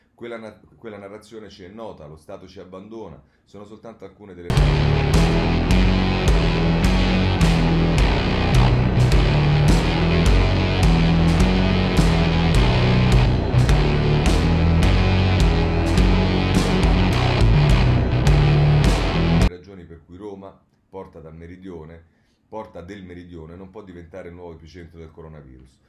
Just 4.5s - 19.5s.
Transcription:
Already playing: D3 F#3 B3
4.56 D1 D2, kick, crash
5.13 E1 E2, kick, snare, crash
5.69 F#1 F#2, kick, crash
6.26 E1 E2, kick, crash
6.83 F#1 F#2, kick, crash
7.40 E1 E2, kick, snare, crash
7.97 B0 B1, kick, crash
8.53 B0 B1, kick, crash
8.68 B0 B1
8.96 B0 B1, snare
9.10 D1 D2, kick, crash
9.68 E1 E2, kick, snare, crash
10.25 F#1 F#2, kick, crash
10.82 E1 E2, kick, crash
11.27 snare
11.39 F#1 F#2, kick, crash
11.97 E1 E2, kick, snare, crash
12.54 B0 B1, kick, crash
13.12 B0 B1 E3, kick, crash
13.25 B0 B1
13.53 B0 B1
13.58 snare
13.69 D1 D2, kick, crash
14.25 E1 E2, kick, snare, crash
14.82 F#1 F#2, kick, crash
15.38 E1 E2, kick, crash
15.86 snare
15.95 F#1 F#2, kick, crash
16.53 F#1 F#2, snare, crash
16.82 E1 E2, kick
16.95 F#1 F#2
17.11 B0 B1, crash
17.40 A1 A2, kick
17.55 D1 D2
17.69 B0 B1, kick, crash
17.83 B0 B1
18.12 B0 B1
18.27 D1 D2, kick, crash
18.83 E1 E2, kick, snare, crash
19.40 F#1 F#2, kick, crash

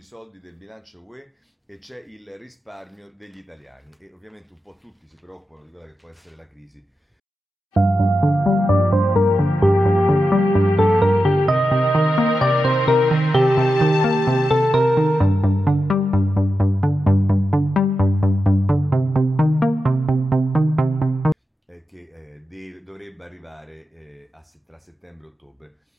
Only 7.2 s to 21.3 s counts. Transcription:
7.76 G2 F3 A#3 G4 F5
8.00 G2
8.23 D3
8.46 G3
8.69 G2 D5
8.92 G2 C5
9.16 G2 A#4
9.39 D3
9.62 G2 G4
9.85 G2
10.09 D3
10.32 G3
10.55 G2
10.79 G2 A4
11.02 G2 A#4
11.25 D3 G4
11.48 C3 D#3 C4 A#4 D#5
11.71 C3
11.95 D#3
12.18 A#3
12.41 C3 D5
12.64 C3 C5
12.88 C3 A#4
13.11 D#3
13.34 C3 G4 A5
13.57 C3
13.81 D#3
14.04 A#3
14.27 C3
14.51 C3 A4
14.74 C3 A#4
14.97 D#3
15.20 G2
15.44 G2
15.67 D3
15.90 G3
16.13 G2
16.37 G2
16.60 G2
16.83 D3
17.06 G2
17.30 G2
17.53 D3
17.76 G3
17.99 G2
18.23 G2
18.46 G2
18.69 D3
18.92 C3
19.16 C3
19.39 D#3
19.62 A#3
19.85 C3
20.09 C3
20.32 C3
20.55 D#3
20.78 C3
21.02 C3
21.25 D#3

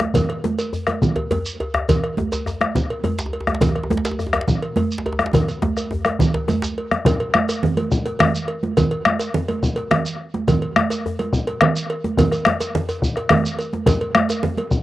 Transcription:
0.00 bombo rim, djembe slap, djembe tone, high conga
0.14 bombo low, cowbell, djembe bass, low conga, shekere
0.29 bombo rim, cowbell
0.44 djembe slap, djembe tone, high conga
0.59 cowbell, shekere
0.73 djembe bass, shekere
0.87 bombo rim, cowbell, djembe slap, djembe tone, high conga
1.02 bombo low, low conga, shekere
1.16 cowbell, djembe tone
1.31 cowbell, djembe slap, djembe tone, high conga, djembe bass
1.46 shekere
1.60 cowbell, djembe tone
1.74 bombo rim, djembe slap, djembe tone
1.89 bombo low, cowbell, djembe tone, djembe bass, low conga, shekere
2.04 bombo rim, cowbell
2.17 djembe slap, high conga, djembe tone
2.32 cowbell, djembe tone, shekere
2.46 bombo rim, djembe tone, djembe bass, shekere
2.61 bombo rim, djembe slap, djembe tone, high conga
2.75 bombo low, djembe tone, low conga, shekere
2.90 cowbell
3.04 cowbell, djembe slap, high conga, djembe tone, djembe bass
3.19 djembe slap, shekere
3.26 djembe tone
3.33 cowbell
3.40 djembe tone
3.47 bombo rim, djembe slap, high conga, djembe tone
3.55 djembe slap
3.61 bombo low, cowbell, djembe slap, low conga, djembe bass, shekere
3.69 djembe tone
3.75 bombo rim, cowbell
3.83 djembe tone
3.90 djembe slap, high conga, djembe tone
3.97 djembe slap
4.05 cowbell, djembe slap, shekere
4.11 djembe tone
4.19 bombo rim, djembe bass, shekere
4.27 djembe tone
4.33 bombo rim, cowbell, djembe slap, high conga, djembe tone
4.41 djembe slap
4.48 bombo low, djembe slap, low conga, shekere
4.62 cowbell
4.76 cowbell, djembe slap, high conga, djembe tone, djembe bass
4.92 shekere
4.98 djembe slap
5.06 cowbell, djembe tone
5.12 djembe tone
5.19 bombo rim, djembe slap, high conga, djembe tone
5.26 djembe slap
5.33 bombo low, cowbell, high conga, djembe tone, low conga, djembe bass, shekere
5.48 cowbell, shekere
5.62 bombo rim, djembe slap, djembe tone, high conga
5.77 bombo rim, cowbell, shekere
5.91 djembe tone, djembe bass
6.05 bombo rim, cowbell, djembe slap, high conga, djembe tone
6.19 bombo low, djembe tone, low conga, shekere
6.34 cowbell, djembe tone
6.48 cowbell, djembe slap, djembe tone, high conga, djembe bass, shekere
6.62 djembe slap, shekere
6.78 cowbell
6.91 bombo rim, djembe slap, djembe tone, high conga
7.05 bombo low, cowbell, djembe slap, djembe bass, low conga, shekere
7.20 cowbell
7.34 bombo rim, djembe slap, djembe tone, high conga
7.49 bombo rim, cowbell, djembe slap, shekere
7.63 low conga, djembe bass
7.77 cowbell, high conga, djembe tone
7.91 bombo low, shekere
8.06 cowbell, djembe slap
8.19 bombo rim, cowbell, high conga, djembe tone, low conga, djembe bass
8.35 high conga, shekere
8.48 cowbell
8.63 djembe slap, high conga, djembe tone
8.77 bombo low, cowbell, djembe slap, low conga, djembe bass, shekere
8.91 cowbell
9.05 bombo rim, djembe slap, djembe tone, high conga
9.19 bombo rim, cowbell, djembe slap, shekere
9.34 low conga, djembe bass
9.48 cowbell, high conga, djembe tone
9.63 bombo low, shekere
9.76 cowbell, djembe slap
9.91 bombo rim, cowbell, high conga, djembe tone, low conga
10.05 high conga, shekere
10.34 djembe slap, high conga, djembe tone
10.48 bombo low, cowbell, djembe slap, low conga, djembe bass, shekere
10.62 cowbell
10.76 bombo rim, djembe slap, high conga, djembe tone
10.90 bombo rim, cowbell, djembe slap, shekere
11.06 djembe bass
11.19 cowbell, high conga, djembe tone
11.33 bombo low, shekere
11.47 cowbell, djembe slap
11.61 bombo rim, cowbell, high conga, low conga
11.76 high conga, shekere
11.90 cowbell
12.04 djembe slap, high conga, djembe tone
12.17 bombo low, cowbell, low conga, djembe bass, shekere
12.32 bombo rim, cowbell, djembe slap, high conga, shekere
12.45 bombo rim, djembe slap, high conga, djembe tone
12.60 cowbell, djembe slap, high conga, shekere
12.75 djembe bass, low conga
12.89 cowbell, djembe tone, shekere
13.02 bombo low, shekere
13.16 bombo rim, cowbell, djembe slap
13.29 bombo rim, cowbell, high conga, djembe tone, low conga, djembe bass
13.44 bombo rim, djembe slap, high conga, shekere
13.58 cowbell, high conga, shekere
13.73 djembe slap, high conga, djembe tone
13.86 bombo low, cowbell, djembe slap, low conga, djembe bass, shekere
14.01 cowbell
14.15 bombo rim, djembe slap, high conga, djembe tone
14.29 bombo rim, cowbell, djembe slap, shekere
14.43 low conga, djembe bass
14.57 cowbell, high conga, djembe tone
14.71 bombo low, shekere

